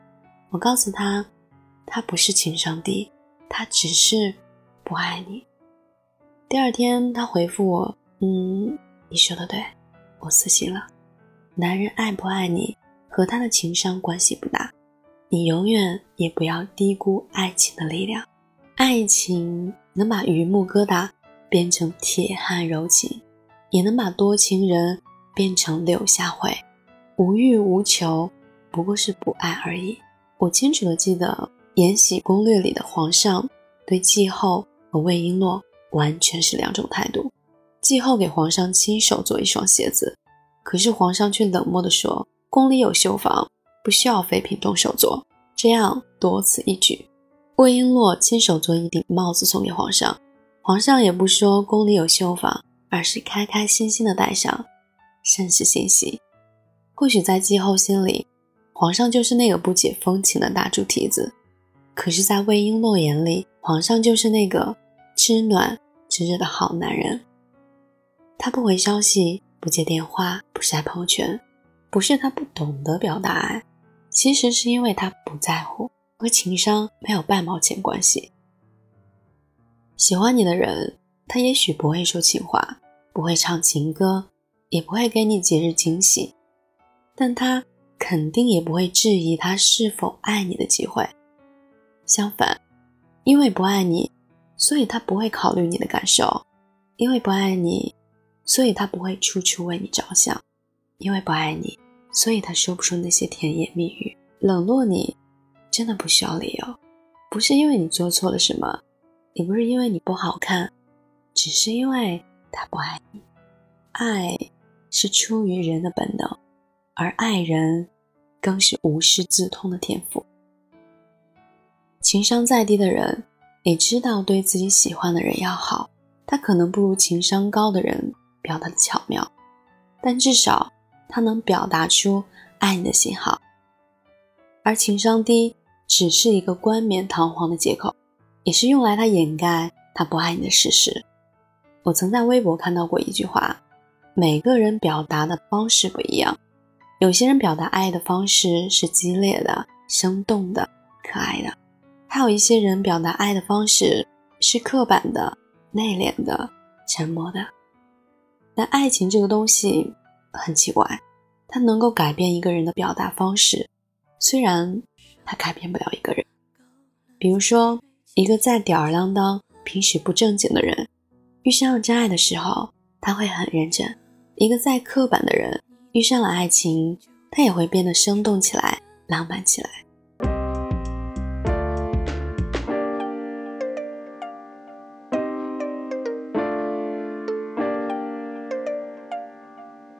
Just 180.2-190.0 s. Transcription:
<<
  \new Staff \with { instrumentName = "Synth pluck" } { \time 4/4 \key g \minor \tempo 4 = 98 r1 | r8 g''16 r8. c''16 d''16 r8 f''16 r4 r16 | ees''16 r8 d''16 r16 c''16 bes'16 r4. r16 a'16 r16 | r8 g''16 r8. c''16 d''16 r8 f''16 r4 r16 | }
  \new Staff \with { instrumentName = "Grand piano" } { \time 4/4 \key g \minor <c' g' ees''>2 <a f' d''>2 | <bes d' g' d''>1 | <c' ees' g' ees''>2 <a d' f' d''>2 | <bes d' g' d''>1 | }
  \new Staff \with { instrumentName = "FM bass" } { \clef bass \time 4/4 \key g \minor c,8. bes,,8. c,8 d,8. d,8. bes,,8 | r1 | r1 | r1 | }
  \new DrumStaff \with { instrumentName = "Drums" } \drummode { \time 4/4 <hh bd>8 hh16 bd16 hh8 hh8 <hh bd>8 hh16 bd16 <hh sn>8 <hh bd>16 sn16 | r4 r4 r4 r4 | r4 r4 r4 r4 | r4 r4 r4 r4 | }
>>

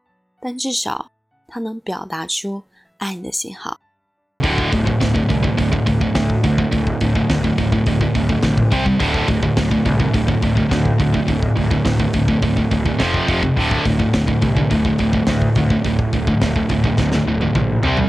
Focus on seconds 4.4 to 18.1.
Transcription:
<<
  \new Staff \with { instrumentName = "Distorted electric guitar" } { \clef bass \time 4/4 \key d \minor \tempo 4 = 105 <d, a, d>8 <d, a,>16 <d, a,>16 <d, a,>16 <d, a,>16 <d, a,>16 <d, a,>16 <d, a,>16 <d, a,>16 <d, a,>16 <d, a,>16 <d, a,>8 <d, a,>16 <d, a,>16 | <d, a,>8 <d, a,>16 <d, a,>16 <d, a,>16 <d, a,>16 <d, a,>16 <d, a,>16 <d, a,>16 <d, a,>16 <d, a,>16 <d, a,>16 <d, a,>8 <c g c'>16 <c g>16 | <d, a, d>8 <d, a,>16 <d, a,>16 <d, a,>16 <d, a,>16 <d, a,>16 <d, a,>16 <d, a,>16 <d, a,>16 <d, a,>16 <d, a,>16 <d, a,>8 <d, a,>16 <d, a,>16 | <d, a,>8 <d, a,>16 <d, a,>16 <d, a,>16 <d, a,>16 <d, a,>16 <d, a,>16 <d, a,>16 <d, a,>16 <d, a,>16 <d, a,>16 <f, c f>8 <f, c f>16 <f, c>16 |
<d, a, d>8 <d, a,>16 <d, a,>16 <d, a,>16 <d, a,>16 <d, a,>16 <d, a,>16 <d, a,>16 <d, a,>16 <d, a,>16 <d, a,>16 <d, a,>8 <d, a,>16 <d, a,>16 | <d, a,>8 <d, a,>16 <d, a,>16 <d, a,>16 <d, a,>16 <d, a,>16 <d, a,>16 <d, a,>16 <d, a,>16 <d, a,>16 <d, a,>16 <d, a,>8 <c g c'>16 <c g>16 | }
  \new Staff \with { instrumentName = "Distorted electric guitar" } { \clef bass \time 4/4 \key d \minor <d, a, d>8 <d, a,>16 <d, a,>16 <d, a,>16 <d, a,>16 <d, a,>16 <d, a,>16 <d, a,>16 <d, a,>16 <d, a,>16 <d, a,>16 <d, a,>8 <d, a,>16 <d, a,>16 | <d, a,>8 <d, a,>16 <d, a,>16 <d, a,>16 <d, a,>16 <d, a,>16 <d, a,>16 <d, a,>16 <d, a,>16 <d, a,>16 <d, a,>16 <d, a,>8 <c g c'>16 <c g>16 | <d, a, d>8 <d, a,>16 <d, a,>16 <d, a,>16 <d, a,>16 <d, a,>16 <d, a,>16 <d, a,>16 <d, a,>16 <d, a,>16 <d, a,>16 <d, a,>8 <d, a,>16 <d, a,>16 | <d, a,>8 <d, a,>16 <d, a,>16 <d, a,>16 <d, a,>16 <d, a,>16 <d, a,>16 <d, a,>16 <d, a,>16 <d, a,>16 <d, a,>16 <f, c f>8 <f, c f>16 <f, c>16 |
<d, a, d>8 <d, a,>16 <d, a,>16 <d, a,>16 <d, a,>16 <d, a,>16 <d, a,>16 <d, a,>16 <d, a,>16 <d, a,>16 <d, a,>16 <d, a,>8 <d, a,>16 <d, a,>16 | <d, a,>8 <d, a,>16 <d, a,>16 <d, a,>16 <d, a,>16 <d, a,>16 <d, a,>16 <d, a,>16 <d, a,>16 <d, a,>16 <d, a,>16 <d, a,>8 <c g c'>16 <c g>16 | }
  \new Staff \with { instrumentName = "Picked electric bass" } { \clef bass \time 4/4 \key d \minor d,,8 d,,8 d,,8 c,8 d,,8 d,,8 d,8 d,8 | d,,8 d,,8 d,,8 d,,8 d,,8 d,,8 bes,,8 c,8 | d,,8 d,,8 d,,8 c,8 d,,8 d,,8 d,8 d,8 | d,,8 d,,8 d,,8 d,,8 d,,8 d,,8 f,,8 f,,8 |
d,,8 d,,8 d,,8 c,8 d,,8 d,,8 d,8 d,8 | d,,8 d,,8 d,,8 d,,8 d,,8 d,,8 bes,,8 c,8 | }
  \new DrumStaff \with { instrumentName = "Drums" } \drummode { \time 4/4 <hho bd>16 bd16 <hho bd>16 bd16 <hho bd sn>16 bd16 <hho bd>16 bd16 <hho bd>16 bd16 <hho bd>16 bd16 <hho bd sn>16 bd16 <hho bd>16 bd16 | <hho bd>16 bd16 <hho bd>16 bd16 <hho bd sn>16 bd16 <hho bd>16 bd16 <hho bd>16 bd16 <hho bd>16 bd16 <hho bd sn>16 bd16 <hho bd>16 bd16 | <hho bd>16 bd16 <hho bd>16 bd16 <hho bd sn>16 bd16 <hho bd>16 bd16 <hho bd>16 bd16 <hho bd>16 bd16 <hho bd sn>16 bd16 <hho bd>16 bd16 | <hho bd>16 bd16 <hho bd>16 bd16 <hho bd sn>16 bd16 <hho bd>16 bd16 <hho bd>16 bd16 <hho bd>16 bd16 <hho bd sn>16 bd16 <hho bd>16 bd16 |
<hho bd>16 bd16 <hho bd>16 bd16 <hho bd sn>16 bd16 <hho bd>16 bd16 <hho bd>16 bd16 <hho bd>16 bd16 <hho bd sn>16 bd16 <hho bd>16 bd16 | <hho bd>16 bd16 <hho bd>16 bd16 <hho bd sn>16 bd16 <hho bd>16 bd16 <bd sn>16 sn8 tommh16 <bd toml>8 tomfh16 tomfh16 | }
>>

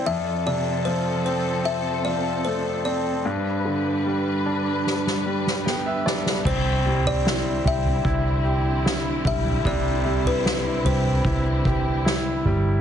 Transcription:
<<
  \new Staff \with { instrumentName = "Kalimba" } { \time 4/4 \key c \major \tempo 4 = 75 e''8 d''8 c''8 c''8 e''8 d''8 c''8 d''8~ | d''4. r2 r8 | c''8. d''8. e''2 e''8 | d''8. b'8. c''2 r8 | }
  \new Staff \with { instrumentName = "Grand piano" } { \time 4/4 \key c \major r1 | r2. g''16 e''16 d''8 | r1 | r1 | }
  \new Staff \with { instrumentName = "Grand piano" } { \time 4/4 \key c \major f,8 c8 f8 c'4 f8 a8 c'8 | g,8 d8 g8 d'4 g8 b8 d'8 | c'8 g8 e'8 g'8 e'8 g'8 e'8 g8 | c8 g8 e'8 g'8 e'8 g'8 e'8 g8 | }
  \new Staff \with { instrumentName = "String section" } { \time 4/4 \key c \major <f c' a'>1 | <g d' b'>1 | <d c' e'>1~ | <d c' e'>1 | }
  \new Staff \with { instrumentName = "Fingered electric bass" } { \clef bass \time 4/4 \key c \major r1 | r1 | c,4. c,8 c,4. b,,8 | c,4. c,8 c,4. g,,8 | }
  \new DrumStaff \with { instrumentName = "Drums" } \drummode { \time 4/4 r4 r4 r4 r4 | r4 r4 sn16 sn8 sn16 sn8 sn16 sn16 | <cymc bd tomfh>8. tomfh16 sn8 tomfh16 tomfh16 <bd tomfh>4 sn8 <bd tomfh>16 tomfh16 | <bd tomfh>8. tomfh16 sn8 tomfh16 tomfh16 <bd tomfh>8 bd8 sn8 tomfh8 | }
>>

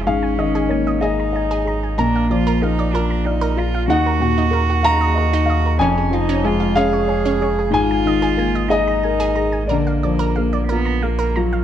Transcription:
<<
  \new Staff \with { instrumentName = "Synth pluck" } { \time 6/8 \key aes \dorian \tempo 4. = 62 aes'16 aes''16 ees''16 aes'16 aes''16 ees''16 aes'16 bes''16 aes''16 aes'16 bes''16 aes''16 | bes'16 f''16 d''16 bes'16 f''16 d''16 bes'16 bes''16 f''16 bes'16 bes''16 f''16 | ees'16 bes'16 ges'16 ees'16 bes'16 ges'16 ees'16 ees''16 bes'16 ees'16 ees''16 bes'16 | des'16 aes'16 f'16 des'16 aes'16 f'16 des'16 des''16 aes'16 des'16 des''16 aes'16 |
aes'16 aes''16 ees''16 aes'16 aes''16 ees''16 aes'16 bes''16 aes''16 aes'16 bes''16 aes''16 | bes'16 f''16 d''16 bes'16 f''16 d''16 bes'16 bes''16 f''16 bes'16 bes''16 f''16 | }
  \new Staff \with { instrumentName = "Upright piano" } { \time 6/8 \key aes \dorian << { f''8 ees''8 des''8 ees''4. | bes''2~ bes''8 r8 | ges''4. bes''4. | aes''4. f''4. |
aes''4. ees''4. | d''2~ d''8 r8 | } \\ { aes,8 ees8 bes8 aes'8 ees''8 aes'8 | bes,8 f8 bes8 f'8 d''8 f'8 | ees,8 bes,8 bes8 f''8 ees''8 f''8 | f,8 f8 aes8 aes'8 des''8 aes'8 |
aes,8 ees8 bes8 aes'8 bes'8 aes'8 | d8 f8 bes8 f'8 bes'8 f'8 | } >> }
  \new Staff \with { instrumentName = "Cello" } { \time 6/8 \key aes \dorian des'4. ees'4. | d'8 f'8 ees'8 d'8 ees'8 f'8 | ges'2. | des'8 ees'8 f'8 aes'4. |
f'4. ees'4. | bes4. ces'8 bes8 ges8 | }
  \new Staff \with { instrumentName = "Sub bass" } { \clef bass \time 6/8 \key aes \dorian aes,,2. | bes,,2. | ees,2. | f,,2. |
aes,,2. | bes,,2. | }
>>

